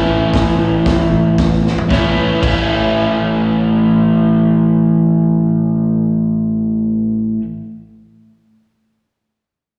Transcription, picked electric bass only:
0.07 A1
0.34 A1
0.57 A1
0.86 A1
1.11 A1
1.38 A1
1.91 A1
2.43 A1

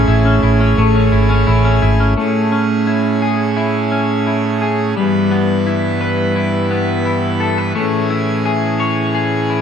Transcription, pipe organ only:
Already playing: A3 C#4 G#4
2.18 A2 A3 C#4 G#4
4.96 G2 E3 B3 B4
7.75 A2 C#4 G#4

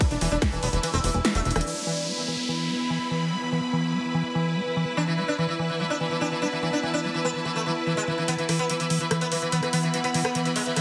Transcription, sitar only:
0.01 E3
0.11 D4
0.21 E3
0.32 D4
0.42 E3
0.52 E3
0.63 B3
0.73 E3
0.83 E3
0.94 C4
1.04 E3
1.25 E3
1.35 A3
1.45 E3
1.56 E3
4.97 D4
5.07 E3
5.18 E3
5.28 D4
5.38 E3
5.49 E3
5.69 E3
5.80 E3
5.90 D4
6.01 E3
6.11 E3
6.21 D4
6.32 E3
6.42 D4
6.52 E3
6.63 E3
6.73 D4
6.83 E3
6.94 D4
7.04 E3
7.14 E3
7.25 B3
7.35 E3
7.45 E3
7.56 A3
7.66 E3
7.87 E3
7.97 G#3
8.07 E3
8.18 E3
8.28 B3
8.38 E3
8.49 E3
8.59 B3
8.70 E3
8.80 E3
9.01 E3
9.11 E3
9.21 B3
9.32 E3
9.42 E3
9.52 B3
9.63 E3
9.73 B3
9.83 E3
9.94 E3
10.04 B3
10.14 E3
10.25 B3
10.35 E3
10.45 E3
10.56 G#3
10.66 E3
10.76 E3

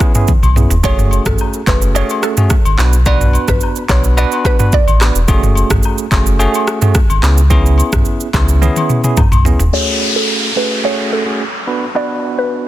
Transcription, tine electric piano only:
Already playing: B3 C#4 E4 G#4
0.15 B3 C#4 E4 G#4
0.56 B3 C#4 E4 G#4
0.84 A3 C#4 F#4 G#4
1.67 A3 C#4 F#4 G#4
1.95 A3 C#4 F#4 G#4
2.37 A3 C#4 F#4 G#4
2.78 B3 D4 F#4 B4
3.06 B3 D4 F#4 B4
3.89 B3 D4 F#4 B4
4.17 B3 D4 F#4 B4
4.59 B3 D4 F#4 B4
5.00 B3 D4 F#4 B4
5.28 A3 C#4 F#4 G#4
6.11 A3 C#4 F#4 G#4
6.39 A3 C#4 F#4 G#4
6.81 A3 C#4 F#4 G#4
7.23 B3 C#4 E4 G#4
7.50 B3 C#4 E4 G#4
8.34 B3 C#4 E4 G#4
8.62 B3 C#4 E4 G#4
9.04 B3 C#4 E4 G#4
9.45 B3 C#4 E4 G#4
9.73 A3 C#4 F#4 G#4
10.56 A3 C#4 F#4 G#4
10.84 A3 C#4 F#4 G#4
11.26 A3 C#4 F#4 G#4
11.67 B3 D4 F#4 B4
11.95 B3 D4 F#4 B4

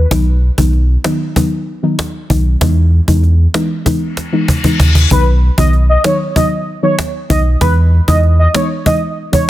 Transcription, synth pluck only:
0.11 D#3 F#3 B3 D#4
0.58 D#3 F#3 B3 D#4
1.05 D#3 F#3 B3 D#4
1.36 D#3 F#3 B3 D#4
1.83 D#3 F#3 B3 D#4
2.30 D#3 F#3 B3 D#4
2.61 E3 G#3 B3 D#4
3.08 E3 G#3 B3 D#4
3.54 E3 G#3 B3 D#4
3.85 E3 G#3 B3 D#4
4.33 E3 G#3 B3 D#4
4.64 E3 G#3 B3 D#4
5.11 D#3 F#3 B3 D#4
5.58 D#3 F#3 B3 D#4
6.04 D#3 F#3 B3 D#4
6.36 D#3 F#3 B3 D#4
6.83 D#3 F#3 B3 D#4
7.29 D#3 F#3 B3 D#4
7.61 E3 G#3 B3 D#4
8.07 E3 G#3 B3 D#4
8.54 E3 G#3 B3 D#4
8.85 E3 G#3 B3 D#4
9.32 E3 G#3 B3 D#4

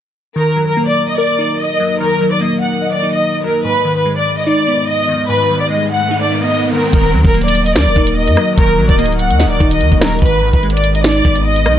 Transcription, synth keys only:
0.36 D#3
0.56 F#3
0.77 A#3
1.18 A#4
1.39 D#4
1.80 F#3
2.00 D#3
2.21 F#3
2.41 A#3
2.81 D#5
3.03 D#4
3.44 F#3
3.64 G#2
3.85 D#3
4.05 G#3
4.47 D#4
4.67 B3
5.08 D#3
5.29 G#2
5.50 D#3
5.70 G#3
6.11 D#4
6.32 B3
6.73 D#3
6.93 D#3
7.14 F#3
7.34 A#3
7.76 A#4
7.96 D#4
8.37 F#3
8.58 D#3
8.79 F#3
8.99 A#3
9.39 D#5
9.60 D#4
10.02 F#3
10.22 G#2
10.42 D#3
10.63 G#3
11.04 D#4
11.25 B3
11.66 D#3

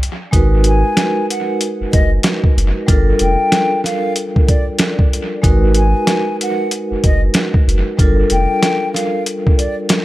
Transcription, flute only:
0.67 G#5
1.30 F#5
1.92 D#5
3.21 G5
3.84 F5
4.47 D5
5.77 G#5
6.42 F#5
7.04 D#5
8.31 G5
8.93 F5
9.57 D5

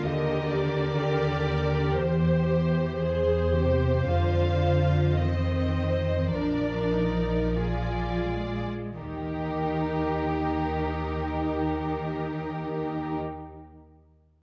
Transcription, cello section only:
0.04 D3
1.99 E3
3.53 C3
4.07 D3
5.17 D#3
6.33 F3
8.28 G#3
8.98 D#3

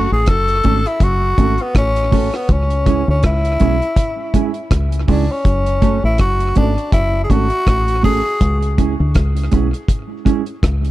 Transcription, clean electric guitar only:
0.64 A3 C#4 F#4 A4
1.38 A3 C#4 F#4 A4
2.11 A3 C#4 F#4 A4
2.33 muted clean electric guitar stroke
2.86 G#3 C#4 E4 G#4
3.60 G#3 C#4 E4 G#4
4.34 G#3 C#4 E4 G#4
5.08 G#3 C#4 E4 G#4
5.82 A3 C#4 F#4 A4
6.56 A3 C#4 F#4 A4
7.30 A3 C#4 F#4 A4
8.03 A3 C#4 F#4 A4
8.78 G#3 C#4 E4 G#4
9.52 G#3 C#4 E4 G#4
10.25 G#3 C#4 E4 G#4

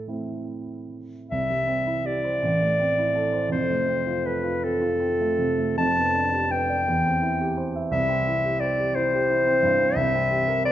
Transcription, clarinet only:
1.31 E5
2.06 D5
3.52 C5
4.26 B4
4.64 A4
5.78 A5
6.51 G5
7.92 E5
8.60 D5
8.95 C5
9.96 E5
10.65 D5

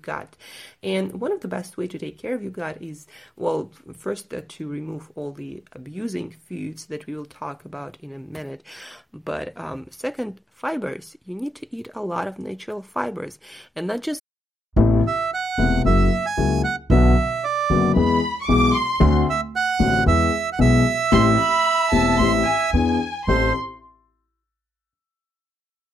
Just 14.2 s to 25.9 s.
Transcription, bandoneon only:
15.07 E5
15.34 F#5
15.86 E5
16.26 G#5
16.64 F#5
16.91 E5
17.44 D5
19.30 E5
19.56 F#5
20.08 E5
20.53 F#5
20.61 E5
23.29 C5

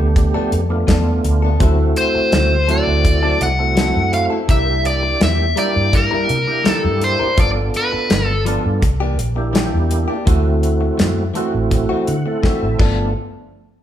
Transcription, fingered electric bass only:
0.00 D2
0.35 muted fingered electric bass stroke
0.52 F2
0.88 E2
1.24 D2
1.60 D2
2.15 muted fingered electric bass stroke
2.33 D2
2.87 D2
3.41 C2
3.96 F#2
4.49 C2
5.21 E2
5.76 G2
6.12 muted fingered electric bass stroke
6.30 C3
6.66 muted fingered electric bass stroke
6.84 G2
7.21 muted fingered electric bass stroke
7.38 G1
7.93 muted fingered electric bass stroke
8.11 G1
8.66 G2
8.82 C2
9.19 A#1
9.74 E2
10.27 D2
11.00 F#2
11.54 A1
12.08 D3
12.44 muted fingered electric bass stroke
12.63 A1
12.80 G1

